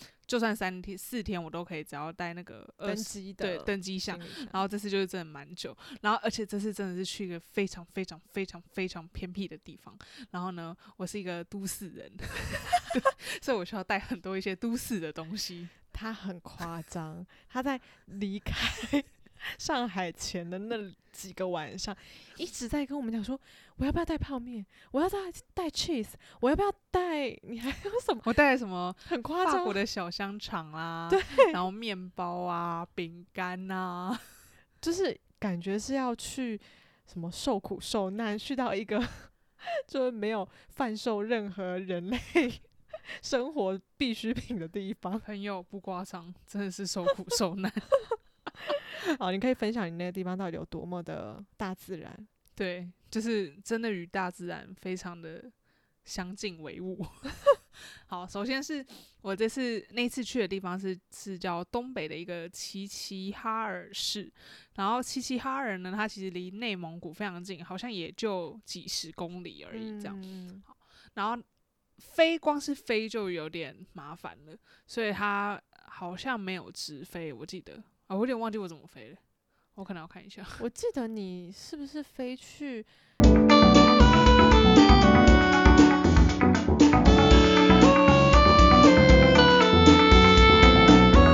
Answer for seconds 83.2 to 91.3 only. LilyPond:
<<
  \new Staff \with { instrumentName = "Alto saxophone" } { \time 4/4 \key d \major \tempo 4 = 118 r8 d''8 d''8 b'8 b'8 a'8 g'8 fis'8~ | fis'2~ fis'8 r4 a'8~ | a'4 cis''4 d''4 c''4 | b'8 a'2. cis''8 | }
  \new Staff \with { instrumentName = "Tine electric piano" } { \time 4/4 \key d \major <a d' g' b'>4. r2 <a d' g' d''>8 | <fis d' e' c'' cis''>4. r2 <fis d' e' cis''>8 | <fis d' e' cis''>4. r4 <f fis d' e' cis''>4 <f fis c' e' b'>8~ | <f fis c' e' b'>4 r4. <fis c' e' c''>4 <gis d' fis' b' cis''>8 | }
  \new Staff \with { instrumentName = "Clean electric guitar" } { \time 4/4 \key d \major r8 d'16 a16 r16 b16 r16 e'16 r16 e'16 d'16 r8 b16 r16 b16 | r8 cis'16 d'16 r16 cis'16 r16 a16 r16 b16 a16 r8 b16 r16 cis'16 | r8 d'16 e'16 r16 d'16 cis'16 r16 d'16 r8 b16 r16 a16 r16 c'16 | d'16 r16 e'16 r8 d'16 r16 c'16 r8 b16 r16 a16 r8 gis16 | }
  \new Staff \with { instrumentName = "Slap bass" } { \clef bass \time 4/4 \key d \major a,,16 r8 b,,8 r16 cis,8 r16 d,16 r16 b,,16 r16 cis,16 c,16 cis,16 | d,16 r8 d,8 r16 e,8 r16 fis,16 r16 d,16 r16 a,,16 c,16 cis,16 | d,16 r8 b,,8 r16 cis,8 r16 d,16 r16 b,,16 r16 cis,16 d,16 cis,16 | d,16 r8 e,8 r16 fis,8 r16 d,16 r16 a,,16 b,,8 e,8 | }
  \new DrumStaff \with { instrumentName = "Drums" } \drummode { \time 4/4 <hh bd>8 hh8 <hh sn>8 <hho bd>16 sn16 <hh bd>16 sn16 <hh bd>8 <hh sn>16 bd16 hh8 | <hh bd>16 sn16 hh16 bd16 <hh sn>8 hho16 bd16 hh8 hh8 <hh sn>8 <hho bd>8 | <cymc bd>16 sn16 hh8 <hh sn>8 hho8 <hh bd>16 sn16 <hh bd>16 sn16 <hh sn>8 <hh bd>8 | hh16 sn16 hh8 <hh sn>8 <hho bd>16 sn16 <hh bd>8 <hh bd>8 <hh sn>8 <hh bd>8 | }
>>